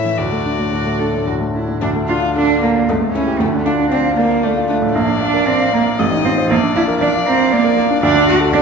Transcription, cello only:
0, 0, Header, 1, 2, 480
1, 0, Start_track
1, 0, Key_signature, -1, "minor"
1, 0, Tempo, 540054
1, 162, Time_signature, 3, 2, 24, 8
1, 2558, Tempo, 518583
1, 5438, Tempo, 508906
1, 7913, End_track
2, 0, Start_track
2, 0, Title_t, "Cello"
2, 0, Program_c, 0, 42
2, 0, Note_on_c, 0, 64, 43
2, 152, Note_off_c, 0, 64, 0
2, 158, Note_on_c, 0, 66, 40
2, 589, Note_off_c, 0, 66, 0
2, 636, Note_on_c, 0, 66, 42
2, 884, Note_on_c, 0, 69, 40
2, 897, Note_off_c, 0, 66, 0
2, 1120, Note_off_c, 0, 69, 0
2, 1125, Note_on_c, 0, 66, 37
2, 1196, Note_off_c, 0, 66, 0
2, 1374, Note_on_c, 0, 64, 36
2, 1610, Note_off_c, 0, 64, 0
2, 1617, Note_on_c, 0, 62, 61
2, 1688, Note_off_c, 0, 62, 0
2, 1854, Note_on_c, 0, 65, 58
2, 1925, Note_off_c, 0, 65, 0
2, 2097, Note_on_c, 0, 62, 64
2, 2323, Note_off_c, 0, 62, 0
2, 2328, Note_on_c, 0, 58, 54
2, 2560, Note_on_c, 0, 57, 48
2, 2574, Note_off_c, 0, 58, 0
2, 2787, Note_off_c, 0, 57, 0
2, 2793, Note_on_c, 0, 61, 64
2, 3036, Note_on_c, 0, 57, 62
2, 3050, Note_off_c, 0, 61, 0
2, 3278, Note_on_c, 0, 62, 64
2, 3292, Note_off_c, 0, 57, 0
2, 3512, Note_off_c, 0, 62, 0
2, 3517, Note_on_c, 0, 60, 69
2, 3750, Note_off_c, 0, 60, 0
2, 3755, Note_on_c, 0, 58, 61
2, 3993, Note_off_c, 0, 58, 0
2, 4005, Note_on_c, 0, 57, 63
2, 4079, Note_off_c, 0, 57, 0
2, 4232, Note_on_c, 0, 57, 65
2, 4470, Note_on_c, 0, 58, 70
2, 4484, Note_off_c, 0, 57, 0
2, 4713, Note_off_c, 0, 58, 0
2, 4718, Note_on_c, 0, 62, 74
2, 4958, Note_on_c, 0, 60, 75
2, 4972, Note_off_c, 0, 62, 0
2, 5196, Note_off_c, 0, 60, 0
2, 5202, Note_on_c, 0, 58, 73
2, 5276, Note_off_c, 0, 58, 0
2, 5437, Note_on_c, 0, 57, 69
2, 5512, Note_off_c, 0, 57, 0
2, 5680, Note_on_c, 0, 60, 72
2, 5755, Note_off_c, 0, 60, 0
2, 5919, Note_on_c, 0, 58, 82
2, 5994, Note_off_c, 0, 58, 0
2, 6165, Note_on_c, 0, 64, 85
2, 6240, Note_off_c, 0, 64, 0
2, 6399, Note_on_c, 0, 62, 68
2, 6475, Note_off_c, 0, 62, 0
2, 6635, Note_on_c, 0, 60, 82
2, 6885, Note_on_c, 0, 58, 82
2, 6899, Note_off_c, 0, 60, 0
2, 7110, Note_off_c, 0, 58, 0
2, 7116, Note_on_c, 0, 58, 76
2, 7191, Note_off_c, 0, 58, 0
2, 7354, Note_on_c, 0, 62, 84
2, 7589, Note_off_c, 0, 62, 0
2, 7594, Note_on_c, 0, 66, 87
2, 7670, Note_off_c, 0, 66, 0
2, 7835, Note_on_c, 0, 62, 85
2, 7910, Note_off_c, 0, 62, 0
2, 7913, End_track
0, 0, End_of_file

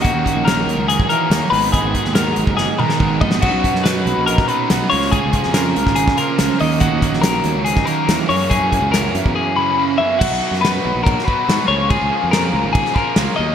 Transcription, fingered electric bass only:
0, 0, Header, 1, 2, 480
1, 0, Start_track
1, 0, Tempo, 423430
1, 46, Time_signature, 4, 2, 24, 8
1, 15352, End_track
2, 0, Start_track
2, 0, Title_t, "Fingered electric bass"
2, 0, Program_c, 0, 33
2, 159, Note_on_c, 0, 39, 93
2, 266, Note_off_c, 0, 39, 0
2, 400, Note_on_c, 0, 34, 92
2, 713, Note_off_c, 0, 34, 0
2, 753, Note_on_c, 0, 39, 94
2, 862, Note_off_c, 0, 39, 0
2, 877, Note_on_c, 0, 37, 99
2, 1088, Note_off_c, 0, 37, 0
2, 1474, Note_on_c, 0, 39, 81
2, 1584, Note_off_c, 0, 39, 0
2, 1723, Note_on_c, 0, 32, 104
2, 2035, Note_off_c, 0, 32, 0
2, 2078, Note_on_c, 0, 32, 94
2, 2186, Note_off_c, 0, 32, 0
2, 2326, Note_on_c, 0, 39, 81
2, 2637, Note_off_c, 0, 39, 0
2, 2692, Note_on_c, 0, 32, 90
2, 2794, Note_off_c, 0, 32, 0
2, 2801, Note_on_c, 0, 30, 95
2, 3011, Note_off_c, 0, 30, 0
2, 3411, Note_on_c, 0, 32, 90
2, 3626, Note_off_c, 0, 32, 0
2, 3646, Note_on_c, 0, 34, 78
2, 3863, Note_off_c, 0, 34, 0
2, 3887, Note_on_c, 0, 35, 94
2, 3990, Note_off_c, 0, 35, 0
2, 4000, Note_on_c, 0, 35, 79
2, 4107, Note_off_c, 0, 35, 0
2, 4243, Note_on_c, 0, 42, 75
2, 4554, Note_off_c, 0, 42, 0
2, 4599, Note_on_c, 0, 35, 98
2, 4706, Note_off_c, 0, 35, 0
2, 4734, Note_on_c, 0, 34, 99
2, 4938, Note_off_c, 0, 34, 0
2, 5340, Note_on_c, 0, 35, 93
2, 5438, Note_off_c, 0, 35, 0
2, 5586, Note_on_c, 0, 37, 93
2, 5887, Note_off_c, 0, 37, 0
2, 5958, Note_on_c, 0, 37, 89
2, 6048, Note_off_c, 0, 37, 0
2, 6186, Note_on_c, 0, 41, 81
2, 6487, Note_off_c, 0, 41, 0
2, 6542, Note_on_c, 0, 37, 94
2, 6638, Note_off_c, 0, 37, 0
2, 6653, Note_on_c, 0, 32, 91
2, 6856, Note_off_c, 0, 32, 0
2, 7255, Note_on_c, 0, 37, 85
2, 7354, Note_off_c, 0, 37, 0
2, 7497, Note_on_c, 0, 39, 96
2, 7801, Note_off_c, 0, 39, 0
2, 7850, Note_on_c, 0, 39, 86
2, 7951, Note_off_c, 0, 39, 0
2, 8076, Note_on_c, 0, 34, 84
2, 8389, Note_off_c, 0, 34, 0
2, 8440, Note_on_c, 0, 39, 98
2, 8545, Note_off_c, 0, 39, 0
2, 8551, Note_on_c, 0, 37, 92
2, 8763, Note_off_c, 0, 37, 0
2, 9165, Note_on_c, 0, 39, 91
2, 9268, Note_off_c, 0, 39, 0
2, 9404, Note_on_c, 0, 42, 90
2, 9714, Note_off_c, 0, 42, 0
2, 9763, Note_on_c, 0, 42, 90
2, 9867, Note_off_c, 0, 42, 0
2, 9986, Note_on_c, 0, 37, 79
2, 10304, Note_off_c, 0, 37, 0
2, 10371, Note_on_c, 0, 42, 93
2, 10471, Note_off_c, 0, 42, 0
2, 10491, Note_on_c, 0, 40, 91
2, 10591, Note_off_c, 0, 40, 0
2, 11581, Note_on_c, 0, 35, 94
2, 11673, Note_off_c, 0, 35, 0
2, 11680, Note_on_c, 0, 35, 94
2, 11785, Note_off_c, 0, 35, 0
2, 11917, Note_on_c, 0, 42, 84
2, 12230, Note_off_c, 0, 42, 0
2, 12304, Note_on_c, 0, 35, 93
2, 12399, Note_off_c, 0, 35, 0
2, 12417, Note_on_c, 0, 34, 100
2, 12618, Note_off_c, 0, 34, 0
2, 13021, Note_on_c, 0, 44, 98
2, 13117, Note_off_c, 0, 44, 0
2, 13244, Note_on_c, 0, 37, 97
2, 13553, Note_off_c, 0, 37, 0
2, 13617, Note_on_c, 0, 37, 87
2, 13715, Note_off_c, 0, 37, 0
2, 13870, Note_on_c, 0, 41, 80
2, 14169, Note_off_c, 0, 41, 0
2, 14211, Note_on_c, 0, 37, 106
2, 14311, Note_off_c, 0, 37, 0
2, 14330, Note_on_c, 0, 32, 96
2, 14534, Note_off_c, 0, 32, 0
2, 14929, Note_on_c, 0, 37, 87
2, 15030, Note_off_c, 0, 37, 0
2, 15180, Note_on_c, 0, 39, 109
2, 15352, Note_off_c, 0, 39, 0
2, 15352, End_track
0, 0, End_of_file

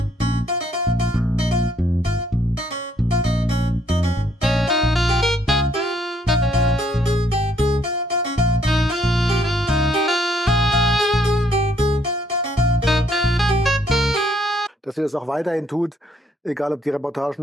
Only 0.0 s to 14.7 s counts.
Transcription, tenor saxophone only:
0, 0, Header, 1, 2, 480
1, 0, Start_track
1, 0, Tempo, 525855
1, 183, Time_signature, 4, 2, 24, 8
1, 13395, End_track
2, 0, Start_track
2, 0, Title_t, "Tenor saxophone"
2, 0, Program_c, 0, 66
2, 4039, Note_on_c, 0, 61, 98
2, 4259, Note_off_c, 0, 61, 0
2, 4285, Note_on_c, 0, 63, 99
2, 4502, Note_off_c, 0, 63, 0
2, 4519, Note_on_c, 0, 65, 109
2, 4739, Note_off_c, 0, 65, 0
2, 4765, Note_on_c, 0, 70, 110
2, 4870, Note_off_c, 0, 70, 0
2, 5006, Note_on_c, 0, 68, 101
2, 5110, Note_off_c, 0, 68, 0
2, 5248, Note_on_c, 0, 65, 93
2, 5686, Note_off_c, 0, 65, 0
2, 5732, Note_on_c, 0, 63, 94
2, 5783, Note_off_c, 0, 63, 0
2, 5859, Note_on_c, 0, 61, 77
2, 6530, Note_off_c, 0, 61, 0
2, 7911, Note_on_c, 0, 63, 100
2, 8138, Note_on_c, 0, 65, 107
2, 8152, Note_off_c, 0, 63, 0
2, 8603, Note_off_c, 0, 65, 0
2, 8614, Note_on_c, 0, 65, 92
2, 8843, Note_on_c, 0, 63, 104
2, 8857, Note_off_c, 0, 65, 0
2, 9190, Note_off_c, 0, 63, 0
2, 9196, Note_on_c, 0, 65, 105
2, 9560, Note_on_c, 0, 68, 114
2, 9573, Note_off_c, 0, 65, 0
2, 10513, Note_off_c, 0, 68, 0
2, 11747, Note_on_c, 0, 63, 109
2, 11846, Note_off_c, 0, 63, 0
2, 11973, Note_on_c, 0, 65, 105
2, 12184, Note_off_c, 0, 65, 0
2, 12220, Note_on_c, 0, 68, 100
2, 12320, Note_off_c, 0, 68, 0
2, 12465, Note_on_c, 0, 73, 107
2, 12564, Note_off_c, 0, 73, 0
2, 12696, Note_on_c, 0, 70, 109
2, 12933, Note_on_c, 0, 68, 97
2, 12947, Note_off_c, 0, 70, 0
2, 13395, Note_off_c, 0, 68, 0
2, 13395, End_track
0, 0, End_of_file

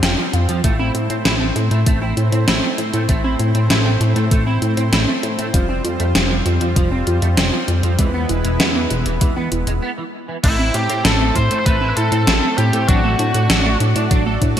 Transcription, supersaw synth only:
0, 0, Header, 1, 2, 480
1, 0, Start_track
1, 0, Key_signature, 0, "minor"
1, 0, Tempo, 612245
1, 503, Time_signature, 4, 2, 24, 8
1, 11439, End_track
2, 0, Start_track
2, 0, Title_t, "Supersaw synth"
2, 0, Program_c, 0, 81
2, 0, Note_on_c, 0, 55, 78
2, 0, Note_on_c, 0, 60, 72
2, 0, Note_on_c, 0, 65, 74
2, 0, Note_on_c, 0, 72, 87
2, 471, Note_off_c, 0, 72, 0
2, 472, Note_off_c, 0, 55, 0
2, 472, Note_off_c, 0, 65, 0
2, 503, Note_on_c, 0, 64, 72
2, 504, Note_on_c, 0, 57, 80
2, 504, Note_on_c, 0, 72, 87
2, 4312, Note_off_c, 0, 57, 0
2, 4312, Note_off_c, 0, 64, 0
2, 4343, Note_on_c, 0, 55, 79
2, 4344, Note_on_c, 0, 65, 73
2, 6232, Note_off_c, 0, 60, 0
2, 6232, Note_off_c, 0, 72, 0
2, 6244, Note_off_c, 0, 55, 0
2, 6244, Note_off_c, 0, 65, 0
2, 6263, Note_on_c, 0, 56, 79
2, 6263, Note_on_c, 0, 59, 75
2, 6263, Note_on_c, 0, 64, 75
2, 6263, Note_on_c, 0, 71, 91
2, 7688, Note_off_c, 0, 56, 0
2, 7689, Note_off_c, 0, 59, 0
2, 7689, Note_off_c, 0, 64, 0
2, 7689, Note_off_c, 0, 71, 0
2, 8183, Note_on_c, 0, 60, 74
2, 8183, Note_on_c, 0, 64, 73
2, 8183, Note_on_c, 0, 72, 89
2, 8184, Note_on_c, 0, 57, 80
2, 10084, Note_off_c, 0, 60, 0
2, 10084, Note_off_c, 0, 64, 0
2, 10084, Note_off_c, 0, 72, 0
2, 10102, Note_on_c, 0, 62, 72
2, 10102, Note_on_c, 0, 66, 74
2, 10102, Note_on_c, 0, 74, 87
2, 11439, Note_off_c, 0, 57, 0
2, 11439, Note_off_c, 0, 62, 0
2, 11439, Note_off_c, 0, 66, 0
2, 11439, Note_off_c, 0, 74, 0
2, 11439, End_track
0, 0, End_of_file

